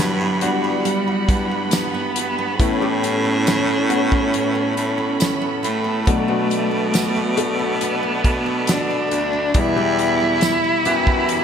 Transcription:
Already playing: G2 D3 F#3 G3 B3 D4 E4 F#4 F#5 B5
0.00 F#4, snare
0.21 B3
0.41 G3 B3 D4 F#4, closed hi-hat
0.45 G3
0.64 B3
0.85 G3, closed hi-hat
1.07 B3
1.29 G2 D4, kick, closed hi-hat
1.51 B3
1.71 F#4, snare, closed hi-hat, tambourine
1.76 B3
1.94 B3
2.15 G2 F#4, closed hi-hat
2.39 B3
2.59 A2 E3 A3 B3 C#4 E4 A4 C#5, kick, closed hi-hat
2.81 A3 B3 C#4 G4
3.03 C#4, closed hi-hat
3.25 B3
3.46 E4, snare, closed hi-hat, tambourine
3.67 B3
3.89 A3 B3 C#4 E4 F#4, closed hi-hat
4.11 B3, kick
4.34 A2, closed hi-hat
4.55 B3
4.77 A2 C#4, closed hi-hat
4.98 B3
5.20 E4, snare, closed hi-hat, tambourine
5.41 B3
5.63 A2 E4, closed hi-hat
5.67 A3
5.84 B3
6.06 B2 F#3 A3 B3 D4 F#4 D5, kick, closed hi-hat
6.28 A3 B3 D4 F#4
6.50 D4, closed hi-hat
6.71 A3
6.94 F#4, snare, closed hi-hat, tambourine
7.16 A3
7.37 A3 B3 D4 F#4 A4, closed hi-hat
7.59 A3
7.81 B2, closed hi-hat
8.03 A3
8.24 B2 D4, kick, closed hi-hat
8.46 A3
8.67 F#4, snare, closed hi-hat, tambourine
8.72 D4
8.90 A3
9.11 D2 F#4, closed hi-hat
9.33 A3
9.54 E2 B2 G3 B3 E4 G4 E5 B5, kick, closed hi-hat
9.76 G3 B3 E4 G4
9.99 B3, closed hi-hat
10.21 G3
10.41 E4, snare, closed hi-hat, tambourine
10.64 G3
10.85 F#2 B3 E4 F#4 G4, closed hi-hat
11.07 kick
11.29 E2, closed hi-hat

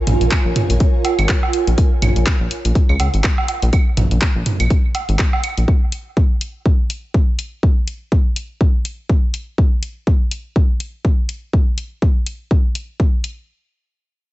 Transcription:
Already playing: F4 A#4 C#5 G#5
0.07 A#1, closed hi-hat, mid tom
0.21 A#1, closed hi-hat
0.31 kick, clap, closed hi-hat, claves
0.45 A#1
0.56 closed hi-hat, mid tom
0.70 A#1, closed hi-hat
0.80 kick, closed hi-hat
1.05 closed hi-hat, low woodblock
1.19 G#1, closed hi-hat, claves
1.29 kick, clap, closed hi-hat
1.43 low woodblock
1.53 closed hi-hat
1.67 A#1, closed hi-hat
1.78 kick, closed hi-hat
2.02 A#1, closed hi-hat, mid tom, claves
2.16 A#1, closed hi-hat
2.27 kick, clap, closed hi-hat
2.41 A#1
2.51 closed hi-hat
2.65 A#1, closed hi-hat
2.75 kick, closed hi-hat
2.89 C#2, claves
3.00 C#2, closed hi-hat, low woodblock
3.14 G#1, closed hi-hat
3.24 kick, clap, closed hi-hat
3.38 low woodblock
3.48 closed hi-hat, low woodblock
3.62 A#1, closed hi-hat
3.73 kick, closed hi-hat, claves
3.97 A#1, closed hi-hat, mid tom
4.11 A#1, closed hi-hat
4.22 kick, clap, closed hi-hat
4.36 A#1
4.46 closed hi-hat, mid tom
4.60 A#1, closed hi-hat, claves
4.70 kick, closed hi-hat
4.95 closed hi-hat, low woodblock
5.09 G#1, closed hi-hat
5.19 kick, clap, closed hi-hat
5.33 low woodblock
5.44 closed hi-hat, claves
5.58 A#1, closed hi-hat
5.68 kick
5.92 closed hi-hat
6.17 kick
6.41 closed hi-hat
6.66 kick
6.90 closed hi-hat
7.14 kick
7.39 closed hi-hat
7.63 kick
7.88 closed hi-hat
8.12 kick
8.36 closed hi-hat
8.61 kick
8.85 closed hi-hat
9.09 kick
9.34 closed hi-hat
9.58 kick
9.83 closed hi-hat
10.07 kick
10.31 closed hi-hat
10.56 kick
10.80 closed hi-hat
11.05 kick
11.29 closed hi-hat
11.53 kick
11.78 closed hi-hat
12.02 kick
12.26 closed hi-hat
12.51 kick
12.75 closed hi-hat
13.00 kick
13.24 closed hi-hat

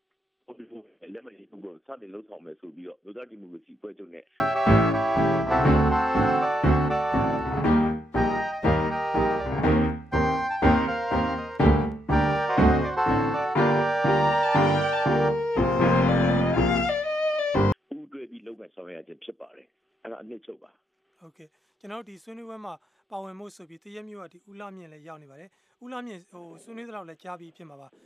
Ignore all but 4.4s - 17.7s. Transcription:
Already playing: C#5 E5 G5
4.54 G4 C#5 E5
4.65 A1 A2 E3 A3 C#4 G4
4.93 E4 G4 C#5
5.15 E1 E2 E3 A3 C#4 G4
5.41 C2
5.47 B1 C4 F#4 A4
5.52 C2
5.59 C#2
5.64 D2 D3 A3 C4 D4 F#4
5.90 F#4 A4 C5
6.14 A1 A2 D3 A3 C4 D4 F#4
6.42 D5
6.63 D2 D3 A3 C4 D4 F#4 A4 C5
6.89 F#4 A4 D5
7.13 A1 A2 D3 A3 C4 D4 F#4
7.40 C#2
7.45 C2
7.52 C#2
7.57 D2
7.64 D#2 D#3 G3 A#3 D#4 G4
8.14 A#1 A#2 D#3 G3 A#3 D#4 G4 D#5 G5 A#5
8.52 G5
8.63 D#2 D#3 G3 A#3 D#4 G4 A#4 F5
8.90 G4 A#4 D#5
9.14 A#1 A#2 D#3 G3 A#3 D#4 G4
9.39 C#2 D5
9.46 C2
9.52 C#2
9.58 D2
9.63 D#2 D#3 A#3 C4 D#4 G4 A#4
10.12 D#2 D#3 A#3 C4 D#4 G4 A#4 G5 C6
10.50 A5
10.62 D#2 D#3 A#3 C4 D#4 G4 A#4 C5 G5
10.87 A#4 C5 F5
11.11 D#2 D#3 A#3 C4 D#4 G4 A#4
11.38 D#5
11.59 D2 D3 G3 A#3 D4 G4
12.08 D2 D3 G3 A#3 D4 G4 A#4 D5 G5
12.49 F#4 C5 D#5
12.57 D2 D3 A3 C4 D4 F#4
12.84 D5
12.96 F#4 A4 C5
13.06 A1 A2 D3 A3 C4 D4 F#4
13.34 D5
13.55 G1 G2 D3 G3 A#3 F4 G4 A#4 D5 G5
14.04 D2 D3 G3 A#3 F4 G4 A#5
14.43 A5
14.54 G1 G2 D3 G3 A#3 F4 G4 G5
14.93 A5
15.05 D2 D3 G3 A#3 F4 G4 A#4
15.56 A#1 A#2 C3 F3 A#3 C4 F4 C5
15.79 F1 F2 C3 F3 A#3 C4 F4
16.08 D5
16.40 D#5
16.55 A#1 A#2 C3 F3 A#3 C4 F4 F5
16.89 D5
17.06 D#5
17.38 D5
17.54 G1 G2 D3 G3 A#3 D4 G4 C5

